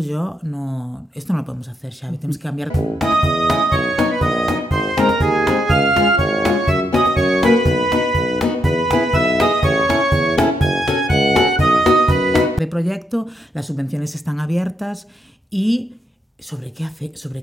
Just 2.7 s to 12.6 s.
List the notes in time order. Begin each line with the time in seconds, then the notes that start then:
2.74 A1, cajon bass
3.01 A3 C#4 E4 D#5, cajon slap
3.12 cajon slap
3.23 E2, cajon bass
3.50 A3 C#4 E4, cajon slap
3.72 B1 C#5, cajon bass
3.98 F#3 B3 D#4, cajon slap
4.11 B4
4.21 A#1 D#5, cajon bass
4.48 F#3 B3 D#4, cajon slap
4.71 G#1 C5, cajon bass
4.97 G#3 C4 D#4 A#4, cajon slap
5.09 cajon slap
5.20 D#2 G#4, cajon bass, cajon slap
5.47 G#3 C4 D#4, cajon slap
5.70 C#2 F5, cajon bass
5.96 G#3 C#4 F4, cajon slap
6.07 cajon slap
6.18 G#1 C#5, cajon bass
6.45 G#3 C#4 F4, cajon slap
6.67 F#2 E5, cajon bass
6.93 B3 C#4 F#4 D#5, cajon slap
7.05 cajon slap
7.16 F#2 C#5, cajon bass
7.43 A#3 C#4 F#4 B4, cajon slap
7.65 B1, cajon bass
7.92 B3 D#4 F#4, cajon slap
8.14 B1, cajon bass
8.41 B3 D#4 F#4, cajon slap
8.64 E2 B4, cajon bass
8.91 B3 E4 G#4, cajon slap
9.13 B1 E5, cajon bass
9.40 B3 E4 G#4 D#5, cajon slap
9.63 A1 C#5, cajon bass
9.89 C#4 E4 A4, cajon slap
10.12 E2, cajon bass
10.38 C#4 E4 A4, cajon slap
10.61 F#1 G#5, cajon bass
10.88 C#4 F#4 A4, cajon slap
11.09 C#2 F#5, cajon bass
11.35 C#4 F#4 A4, cajon slap
11.59 B1 D#5, cajon bass
11.86 B3 D#4 F#4, cajon slap
12.08 F#2 B4, cajon bass
12.34 B3 D#4 F#4, cajon slap